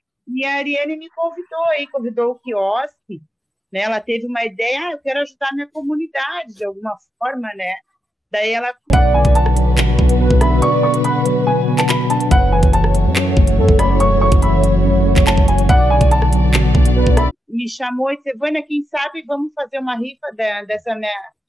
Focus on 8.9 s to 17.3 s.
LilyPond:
<<
  \new Staff \with { instrumentName = "Upright piano" } { \time 4/4 \key b \dorian \tempo 4 = 142 fis''8 gis''8 a''2~ a''8 b''8 | cis'''8 cis'''8 b''4 gis''8. a''16 b''8 a''8 | fis''8 gis''8 a''2~ a''8 b''8 | cis'''8 cis'''8 b''2 a''8 gis''8 |
fis''8 gis''8 a''2~ a''8 b''8 | }
  \new Staff \with { instrumentName = "Soft synth lead" } { \time 4/4 \key b \dorian d''4 r2 b'8 e''8 | d''4 fis''8 b'4. r4 | b'4 r2 a'8 d''8 | cis''4 e''8 cis''2~ cis''8 |
d''4 r2 b'8 e''8 | }
  \new Staff \with { instrumentName = "String section" } { \time 4/4 \key b \dorian << { <d b b'>1~ | <d b b'>1 | <e a cis''>1~ | <e a cis''>1 |
<d b d''>1 | } \\ { fis'1~ | fis'1 | fis'1~ | fis'1~ |
fis'1 | } >> }
  \new Staff \with { instrumentName = "Tine electric piano" } { \clef bass \time 4/4 \key b \dorian b,8 d4 fis8 b,8 b8 b,8 d'8 | b,8 d4 fis8 b,8 b8 b,8 d'8 | fis,8 e4 fis8 fis,8 a8 fis,8 cis'8 | fis,8 e4 fis8 fis,8 a8 fis,8 cis'8 |
b,8 d4 fis8 b,8 b8 b,8 d'8 | }
  \new Staff \with { instrumentName = "808-style bass" } { \clef bass \time 4/4 \key b \dorian b,,8. b,,4~ b,,16 a,,16 b,,16 b,,8. b,,8. | r1 | fis,,8. fis,,4 fis,8. fis,,8 fis,16 fis,,8. | e,,16. fis,,16. fis,,4~ fis,,16 gis,,16. fis,,16. fis,,8 fis,,8. |
b,,8. b,,4~ b,,16 a,,16 b,,16 b,,8. b,,8. | }
  \new DrumStaff \with { instrumentName = "Drums" } \drummode { \time 4/4 <hh bd>8. <hh bd>16 hh16 ss16 hh8 <hc hh>8 bd16 hh16 r16 bd16 <hh ss>8 | hh8. hh16 hh8 hh8 r8. <hc hh>16 <hc hh>8 hh16 hh16 | <hh bd>8. <hh bd>16 hh16 ss16 hh8 <hc hh>8 bd16 hh16 r16 bd16 <hh ss>8 | hh8. <hh bd>16 hh8 hh8 r8. <hc hh bd>16 <hc hh>16 bd16 hh16 hh16 |
<hh bd>8. <hh bd>16 hh16 ss16 hh8 <hc hh>8 bd16 hh16 r16 bd16 <hh ss>8 | }
>>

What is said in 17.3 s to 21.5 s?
me chamou e disse, Vânia, quem sabe vamos fazer uma rifa da- dessa minha